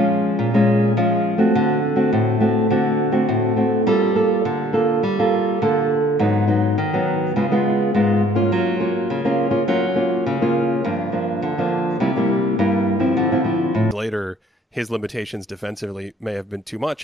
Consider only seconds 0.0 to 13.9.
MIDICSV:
0, 0, Header, 1, 2, 480
1, 0, Start_track
1, 0, Tempo, 580833
1, 1277, Time_signature, 4, 2, 24, 8
1, 11496, End_track
2, 0, Start_track
2, 0, Title_t, "Nylon-string guitar"
2, 0, Program_c, 0, 24
2, 0, Note_on_c, 0, 53, 64
2, 0, Note_on_c, 0, 56, 60
2, 0, Note_on_c, 0, 61, 62
2, 0, Note_on_c, 0, 65, 64
2, 295, Note_off_c, 0, 53, 0
2, 321, Note_on_c, 0, 46, 68
2, 402, Note_off_c, 0, 56, 0
2, 403, Note_off_c, 0, 61, 0
2, 404, Note_off_c, 0, 65, 0
2, 447, Note_on_c, 0, 56, 65
2, 452, Note_on_c, 0, 61, 66
2, 456, Note_on_c, 0, 65, 73
2, 764, Note_off_c, 0, 56, 0
2, 765, Note_off_c, 0, 61, 0
2, 768, Note_off_c, 0, 65, 0
2, 775, Note_off_c, 0, 46, 0
2, 802, Note_on_c, 0, 53, 75
2, 805, Note_on_c, 0, 56, 58
2, 807, Note_on_c, 0, 61, 53
2, 813, Note_on_c, 0, 65, 65
2, 1122, Note_off_c, 0, 56, 0
2, 1124, Note_off_c, 0, 61, 0
2, 1126, Note_off_c, 0, 65, 0
2, 1140, Note_on_c, 0, 57, 63
2, 1145, Note_on_c, 0, 60, 67
2, 1149, Note_on_c, 0, 66, 71
2, 1256, Note_off_c, 0, 53, 0
2, 1284, Note_on_c, 0, 50, 72
2, 1470, Note_off_c, 0, 57, 0
2, 1473, Note_off_c, 0, 60, 0
2, 1473, Note_off_c, 0, 66, 0
2, 1617, Note_on_c, 0, 57, 60
2, 1621, Note_on_c, 0, 60, 55
2, 1625, Note_on_c, 0, 66, 63
2, 1737, Note_off_c, 0, 50, 0
2, 1757, Note_on_c, 0, 45, 71
2, 1949, Note_off_c, 0, 57, 0
2, 1952, Note_off_c, 0, 60, 0
2, 1952, Note_off_c, 0, 66, 0
2, 1986, Note_on_c, 0, 57, 65
2, 1991, Note_on_c, 0, 60, 58
2, 1996, Note_on_c, 0, 66, 61
2, 2194, Note_off_c, 0, 57, 0
2, 2196, Note_off_c, 0, 60, 0
2, 2198, Note_off_c, 0, 66, 0
2, 2214, Note_off_c, 0, 45, 0
2, 2235, Note_on_c, 0, 50, 65
2, 2239, Note_on_c, 0, 57, 51
2, 2242, Note_on_c, 0, 60, 56
2, 2246, Note_on_c, 0, 66, 63
2, 2560, Note_off_c, 0, 57, 0
2, 2562, Note_off_c, 0, 60, 0
2, 2564, Note_off_c, 0, 66, 0
2, 2577, Note_on_c, 0, 57, 65
2, 2581, Note_on_c, 0, 60, 66
2, 2584, Note_on_c, 0, 66, 73
2, 2693, Note_off_c, 0, 50, 0
2, 2715, Note_on_c, 0, 45, 69
2, 2910, Note_off_c, 0, 57, 0
2, 2911, Note_off_c, 0, 60, 0
2, 2913, Note_off_c, 0, 66, 0
2, 2944, Note_on_c, 0, 57, 56
2, 2951, Note_on_c, 0, 60, 56
2, 2955, Note_on_c, 0, 66, 61
2, 3154, Note_off_c, 0, 57, 0
2, 3156, Note_off_c, 0, 60, 0
2, 3158, Note_off_c, 0, 66, 0
2, 3173, Note_off_c, 0, 45, 0
2, 3196, Note_on_c, 0, 55, 73
2, 3200, Note_on_c, 0, 65, 60
2, 3202, Note_on_c, 0, 58, 53
2, 3204, Note_on_c, 0, 69, 69
2, 3401, Note_off_c, 0, 58, 0
2, 3401, Note_off_c, 0, 65, 0
2, 3402, Note_off_c, 0, 69, 0
2, 3429, Note_on_c, 0, 58, 51
2, 3433, Note_on_c, 0, 65, 51
2, 3437, Note_on_c, 0, 69, 60
2, 3654, Note_off_c, 0, 55, 0
2, 3679, Note_on_c, 0, 50, 67
2, 3876, Note_off_c, 0, 58, 0
2, 3877, Note_off_c, 0, 65, 0
2, 3880, Note_off_c, 0, 69, 0
2, 3908, Note_on_c, 0, 58, 58
2, 3914, Note_on_c, 0, 65, 59
2, 3917, Note_on_c, 0, 69, 61
2, 4136, Note_off_c, 0, 50, 0
2, 4139, Note_off_c, 0, 58, 0
2, 4142, Note_off_c, 0, 65, 0
2, 4144, Note_off_c, 0, 69, 0
2, 4159, Note_on_c, 0, 55, 65
2, 4288, Note_on_c, 0, 58, 63
2, 4294, Note_on_c, 0, 65, 68
2, 4297, Note_on_c, 0, 69, 67
2, 4606, Note_off_c, 0, 58, 0
2, 4608, Note_off_c, 0, 65, 0
2, 4610, Note_off_c, 0, 69, 0
2, 4616, Note_off_c, 0, 55, 0
2, 4643, Note_on_c, 0, 50, 69
2, 4647, Note_on_c, 0, 58, 56
2, 4650, Note_on_c, 0, 69, 63
2, 4652, Note_on_c, 0, 65, 54
2, 4952, Note_off_c, 0, 58, 0
2, 4953, Note_off_c, 0, 65, 0
2, 4955, Note_off_c, 0, 69, 0
2, 5099, Note_off_c, 0, 50, 0
2, 5119, Note_on_c, 0, 44, 75
2, 5123, Note_on_c, 0, 54, 62
2, 5124, Note_on_c, 0, 59, 57
2, 5128, Note_on_c, 0, 63, 61
2, 5323, Note_off_c, 0, 54, 0
2, 5324, Note_off_c, 0, 59, 0
2, 5325, Note_off_c, 0, 63, 0
2, 5351, Note_on_c, 0, 54, 61
2, 5354, Note_on_c, 0, 59, 52
2, 5359, Note_on_c, 0, 63, 61
2, 5576, Note_off_c, 0, 44, 0
2, 5581, Note_off_c, 0, 54, 0
2, 5583, Note_off_c, 0, 59, 0
2, 5584, Note_off_c, 0, 63, 0
2, 5602, Note_on_c, 0, 51, 68
2, 5731, Note_on_c, 0, 54, 67
2, 5735, Note_on_c, 0, 59, 67
2, 5738, Note_on_c, 0, 63, 75
2, 6057, Note_off_c, 0, 51, 0
2, 6067, Note_off_c, 0, 54, 0
2, 6068, Note_off_c, 0, 59, 0
2, 6070, Note_off_c, 0, 63, 0
2, 6082, Note_on_c, 0, 49, 70
2, 6085, Note_on_c, 0, 56, 50
2, 6090, Note_on_c, 0, 59, 64
2, 6090, Note_on_c, 0, 65, 64
2, 6154, Note_off_c, 0, 56, 0
2, 6155, Note_off_c, 0, 59, 0
2, 6158, Note_off_c, 0, 65, 0
2, 6210, Note_on_c, 0, 56, 64
2, 6215, Note_on_c, 0, 59, 66
2, 6220, Note_on_c, 0, 65, 70
2, 6528, Note_off_c, 0, 56, 0
2, 6528, Note_off_c, 0, 59, 0
2, 6532, Note_off_c, 0, 65, 0
2, 6538, Note_off_c, 0, 49, 0
2, 6566, Note_on_c, 0, 44, 70
2, 6566, Note_on_c, 0, 56, 55
2, 6571, Note_on_c, 0, 59, 58
2, 6573, Note_on_c, 0, 65, 64
2, 6788, Note_off_c, 0, 56, 0
2, 6790, Note_off_c, 0, 59, 0
2, 6792, Note_off_c, 0, 65, 0
2, 6902, Note_on_c, 0, 58, 64
2, 6905, Note_on_c, 0, 61, 60
2, 6909, Note_on_c, 0, 65, 72
2, 7020, Note_off_c, 0, 44, 0
2, 7042, Note_on_c, 0, 54, 74
2, 7233, Note_off_c, 0, 58, 0
2, 7235, Note_off_c, 0, 61, 0
2, 7236, Note_off_c, 0, 65, 0
2, 7270, Note_on_c, 0, 58, 49
2, 7274, Note_on_c, 0, 61, 50
2, 7275, Note_on_c, 0, 65, 56
2, 7497, Note_off_c, 0, 54, 0
2, 7522, Note_on_c, 0, 49, 66
2, 7597, Note_off_c, 0, 58, 0
2, 7598, Note_off_c, 0, 61, 0
2, 7599, Note_off_c, 0, 65, 0
2, 7642, Note_on_c, 0, 58, 70
2, 7646, Note_on_c, 0, 61, 63
2, 7652, Note_on_c, 0, 65, 74
2, 7843, Note_off_c, 0, 58, 0
2, 7845, Note_off_c, 0, 61, 0
2, 7847, Note_off_c, 0, 65, 0
2, 7854, Note_on_c, 0, 58, 64
2, 7859, Note_on_c, 0, 61, 62
2, 7859, Note_on_c, 0, 65, 68
2, 7949, Note_off_c, 0, 58, 0
2, 7950, Note_off_c, 0, 61, 0
2, 7951, Note_off_c, 0, 65, 0
2, 7977, Note_off_c, 0, 49, 0
2, 7999, Note_on_c, 0, 54, 69
2, 8002, Note_on_c, 0, 58, 58
2, 8003, Note_on_c, 0, 61, 53
2, 8007, Note_on_c, 0, 65, 58
2, 8141, Note_off_c, 0, 58, 0
2, 8143, Note_off_c, 0, 61, 0
2, 8145, Note_off_c, 0, 65, 0
2, 8227, Note_on_c, 0, 58, 62
2, 8231, Note_on_c, 0, 61, 57
2, 8238, Note_on_c, 0, 65, 57
2, 8456, Note_off_c, 0, 54, 0
2, 8482, Note_on_c, 0, 49, 73
2, 8555, Note_off_c, 0, 58, 0
2, 8558, Note_off_c, 0, 61, 0
2, 8559, Note_off_c, 0, 65, 0
2, 8607, Note_on_c, 0, 58, 61
2, 8611, Note_on_c, 0, 61, 61
2, 8612, Note_on_c, 0, 65, 71
2, 8926, Note_off_c, 0, 58, 0
2, 8926, Note_off_c, 0, 61, 0
2, 8928, Note_off_c, 0, 65, 0
2, 8937, Note_off_c, 0, 49, 0
2, 8962, Note_on_c, 0, 43, 74
2, 8965, Note_on_c, 0, 53, 54
2, 8969, Note_on_c, 0, 58, 58
2, 8969, Note_on_c, 0, 62, 66
2, 9163, Note_off_c, 0, 53, 0
2, 9164, Note_off_c, 0, 58, 0
2, 9166, Note_off_c, 0, 62, 0
2, 9189, Note_on_c, 0, 53, 53
2, 9193, Note_on_c, 0, 58, 55
2, 9196, Note_on_c, 0, 62, 56
2, 9417, Note_off_c, 0, 43, 0
2, 9441, Note_on_c, 0, 50, 62
2, 9516, Note_off_c, 0, 53, 0
2, 9518, Note_off_c, 0, 58, 0
2, 9519, Note_off_c, 0, 62, 0
2, 9572, Note_on_c, 0, 53, 61
2, 9576, Note_on_c, 0, 58, 65
2, 9578, Note_on_c, 0, 62, 76
2, 9896, Note_off_c, 0, 50, 0
2, 9907, Note_off_c, 0, 53, 0
2, 9907, Note_off_c, 0, 58, 0
2, 9909, Note_off_c, 0, 62, 0
2, 9918, Note_on_c, 0, 48, 73
2, 9923, Note_on_c, 0, 55, 58
2, 9924, Note_on_c, 0, 58, 57
2, 9929, Note_on_c, 0, 64, 67
2, 10001, Note_off_c, 0, 55, 0
2, 10004, Note_off_c, 0, 58, 0
2, 10005, Note_off_c, 0, 64, 0
2, 10051, Note_on_c, 0, 55, 67
2, 10054, Note_on_c, 0, 58, 55
2, 10058, Note_on_c, 0, 64, 74
2, 10366, Note_off_c, 0, 55, 0
2, 10368, Note_off_c, 0, 58, 0
2, 10370, Note_off_c, 0, 64, 0
2, 10375, Note_off_c, 0, 48, 0
2, 10403, Note_on_c, 0, 43, 73
2, 10404, Note_on_c, 0, 55, 55
2, 10407, Note_on_c, 0, 58, 66
2, 10412, Note_on_c, 0, 64, 62
2, 10722, Note_off_c, 0, 55, 0
2, 10725, Note_off_c, 0, 58, 0
2, 10726, Note_off_c, 0, 64, 0
2, 10739, Note_on_c, 0, 53, 62
2, 10743, Note_on_c, 0, 60, 69
2, 10745, Note_on_c, 0, 64, 66
2, 10857, Note_off_c, 0, 43, 0
2, 10882, Note_on_c, 0, 50, 75
2, 10995, Note_off_c, 0, 53, 0
2, 10998, Note_off_c, 0, 60, 0
2, 11001, Note_off_c, 0, 64, 0
2, 11004, Note_on_c, 0, 53, 69
2, 11010, Note_on_c, 0, 60, 56
2, 11011, Note_on_c, 0, 64, 62
2, 11084, Note_off_c, 0, 53, 0
2, 11085, Note_off_c, 0, 60, 0
2, 11086, Note_off_c, 0, 64, 0
2, 11109, Note_on_c, 0, 53, 50
2, 11116, Note_on_c, 0, 60, 49
2, 11117, Note_on_c, 0, 64, 51
2, 11336, Note_off_c, 0, 50, 0
2, 11360, Note_on_c, 0, 45, 64
2, 11496, Note_off_c, 0, 45, 0
2, 11496, Note_off_c, 0, 53, 0
2, 11496, Note_off_c, 0, 60, 0
2, 11496, Note_off_c, 0, 64, 0
2, 11496, End_track
0, 0, End_of_file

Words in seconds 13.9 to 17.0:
later his limitations defensively may have been too much.